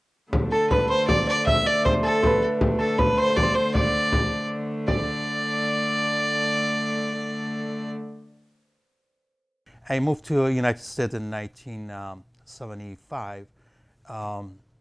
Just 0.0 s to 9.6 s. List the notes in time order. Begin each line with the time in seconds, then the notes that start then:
0.33 D3 A3, frame drum
0.52 A4, frame drum
0.70 B4, frame drum
0.89 C5
1.07 D5, frame drum
1.27 D5, frame drum
1.46 E5, frame drum
1.66 D5, frame drum
1.85 C5, frame drum
2.03 A4
2.22 C5, frame drum
2.26 B4
2.61 frame drum
2.79 A4, frame drum
2.98 B4, frame drum
3.18 C5
3.30 C5
3.36 D5, frame drum
3.43 C5
3.55 C5, frame drum
3.74 D5, frame drum
3.95 frame drum
4.13 frame drum
4.32 frame drum
4.88 D3 A3 D5, frame drum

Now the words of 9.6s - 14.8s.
I moved to the United States in 1975. Um,